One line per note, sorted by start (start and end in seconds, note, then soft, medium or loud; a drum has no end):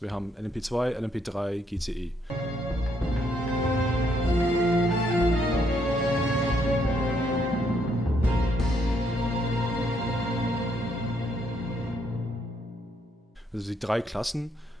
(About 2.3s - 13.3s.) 2.30 2.98 A#1 medium
2.30 2.72 C#3 medium
2.30 2.99 A#3 loud
2.30 2.70 C#4 loud
2.30 2.70 C#5 medium
2.30 2.71 C#5 loud
2.30 2.72 C#5 loud
2.30 2.99 C#5 loud
2.30 2.98 F5 loud
2.71 taiko loud
2.86 taiko rim soft
3.01 7.97 A#1 loud
3.01 3.08 A#2 medium
3.01 4.22 C3 loud
3.01 7.96 A3 loud
3.01 4.22 C4 loud
3.01 7.96 A4 loud
3.01 4.21 C5 loud
3.01 4.22 C5 loud
3.01 4.23 C5 loud
3.01 7.96 F5 loud
3.01 taiko loud
3.09 3.16 A#2 medium
3.17 3.23 A#2 medium
3.17 taiko rim medium
3.24 3.30 A#2 soft
3.31 3.37 A#2 medium
3.38 3.46 A#2 soft
3.47 3.54 A#2 soft
3.47 taiko rim soft
3.55 3.61 A#2 medium
3.62 3.69 A#2 soft
3.62 taiko low-mid medium
3.71 3.78 A#2 medium
3.78 3.86 A#2 medium
3.78 taiko low-mid medium
3.88 3.94 A#2 medium
3.94 4.02 A#2 medium
3.94 taiko medium
4.03 4.10 A#2 medium
4.11 4.17 A#2 medium
4.18 4.24 A#2 medium
4.25 4.31 A#2 medium
4.25 4.88 F3 loud
4.25 4.89 F4 loud
4.25 4.89 F5 loud
4.25 4.88 F5 loud
4.25 taiko loud
4.32 4.39 A#2 medium
4.40 4.48 A#2 medium
4.40 taiko rim soft
4.50 4.55 A#2 medium
4.57 4.63 A#2 medium
4.65 4.72 A#2 medium
4.73 4.80 A#2 medium
4.81 4.87 A#2 medium
4.87 4.94 A#2 medium
4.87 5.11 A3 loud
4.87 5.09 A4 loud
4.87 5.10 A5 loud
4.87 5.11 A5 loud
4.95 5.03 A#2 medium
5.04 5.10 A#2 medium
5.04 5.30 F4 loud
5.10 5.18 A#2 medium
5.10 5.32 F3 loud
5.10 5.31 F5 loud
5.10 5.32 F5 loud
5.19 5.26 A#2 medium
5.19 taiko loud
5.28 5.35 A#2 medium
5.28 5.52 D#4 loud
5.28 5.53 D#5 loud
5.32 5.53 D#3 loud
5.32 5.53 D#5 loud
5.32 5.54 D#5 loud
5.36 5.43 A#2 medium
5.44 5.50 A#2 medium
5.51 5.58 A#2 medium
5.51 6.84 C#4 loud
5.51 6.85 C#5 loud
5.51 6.83 C#5 loud
5.51 6.86 C#5 loud
5.51 taiko loud
5.55 6.86 C#3 loud
5.61 5.67 A#2 medium
5.69 5.75 A#2 medium
5.76 5.83 A#2 loud
5.84 5.90 A#2 medium
5.91 5.98 A#2 medium
5.99 6.06 A#2 loud
5.99 taiko rim medium
6.08 6.15 A#2 loud
6.17 6.23 A#2 medium
6.17 taiko low-mid medium
6.24 6.31 A#2 loud
6.32 6.39 A#2 loud
6.32 taiko low-mid medium
6.40 6.47 A#2 loud
6.48 6.55 A#2 loud
6.48 taiko medium
6.56 6.64 A#2 loud
6.65 6.72 A#2 loud
6.73 6.81 A#2 loud
6.82 6.89 A#2 loud
6.82 7.89 C3 loud
6.82 7.87 C4 loud
6.82 7.88 C5 loud
6.82 7.89 C5 loud
6.82 taiko medium
6.91 6.97 A#2 loud
6.98 7.06 A#2 loud
7.08 7.15 A#2 loud
7.16 7.22 A#2 loud
7.23 7.30 A#2 loud
7.32 7.38 A#2 loud
7.39 7.47 A#2 loud
7.48 7.55 A#2 loud
7.53 7.64 A#2 loud
7.53 taiko high loud
7.65 7.73 A#2 loud
7.70 7.81 A#2 loud
7.70 taiko high loud
7.83 7.91 A#2 loud
7.88 taiko high loud
7.93 7.99 A#2 loud
8.00 8.07 A#2 loud
8.06 8.17 A#2 loud
8.06 taiko low loud
8.22 8.45 A#1 medium
8.22 8.29 A#2 loud
8.22 11.81 A#3 loud
8.22 8.45 A#3 medium
8.22 8.44 C#4 loud
8.22 8.45 A#4 medium
8.22 8.45 C5 medium
8.22 8.45 F5 medium
8.22 8.44 A#5 medium
8.22 8.45 A#5 medium
8.22 concert bass drum medium
8.22 snare medium
8.22 taiko loud
8.30 8.36 A#2 loud
8.36 8.42 A#2 loud
8.57 11.85 A#1 loud
8.57 8.64 A#2 loud
8.57 11.85 A#3 medium
8.57 11.85 C#4 medium
8.57 11.85 A#4 medium
8.57 11.85 C5 medium
8.57 11.86 F5 medium
8.57 11.84 A#5 loud
8.57 concert bass drum medium
8.57 taiko loud
8.57 crash medium
8.61 8.70 A#2 medium
8.61 11.86 A#5 medium
8.70 8.76 A#2 loud
8.76 8.83 A#2 medium
8.83 8.89 A#2 loud
8.89 8.96 A#2 medium
8.96 9.02 A#2 loud
9.02 9.08 A#2 medium
9.08 9.14 A#2 loud
9.14 9.20 A#2 medium
9.21 9.27 A#2 loud
9.27 9.33 A#2 loud
9.33 9.40 A#2 loud
9.40 9.46 A#2 medium
9.46 9.51 A#2 loud
9.51 9.58 A#2 medium
9.58 9.64 A#2 loud
9.64 9.70 A#2 medium
9.70 9.76 A#2 medium
9.76 9.82 A#2 medium
9.82 9.89 A#2 loud
9.89 9.95 A#2 medium
9.95 10.02 A#2 medium
10.02 10.08 A#2 loud
10.08 10.15 A#2 loud
10.15 10.21 A#2 loud
10.21 10.27 A#2 medium
10.28 10.34 A#2 medium
10.34 10.40 A#2 loud
10.41 10.47 A#2 medium
10.47 10.53 A#2 medium
10.54 10.60 A#2 medium
10.60 10.66 A#2 loud
10.67 10.73 A#2 medium
10.73 10.79 A#2 loud
10.79 10.85 A#2 medium
10.85 10.91 A#2 loud
10.91 10.97 A#2 medium
10.97 11.04 A#2 medium
11.04 11.10 A#2 loud
11.11 11.16 A#2 medium
11.16 11.23 A#2 medium
11.23 11.29 A#2 loud
11.29 11.35 A#2 medium
11.35 11.41 A#2 medium
11.41 11.47 A#2 medium
11.47 11.53 A#2 medium
11.54 11.60 A#2 loud
11.60 11.66 A#2 loud
11.66 11.72 A#2 medium
11.72 11.78 A#2 loud
11.78 11.84 A#2 medium
11.84 11.91 A#2 loud
11.91 11.97 A#2 medium
11.97 12.03 A#2 loud
12.03 12.09 A#2 medium
12.10 12.16 A#2 medium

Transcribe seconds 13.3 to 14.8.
Also die drei Klassen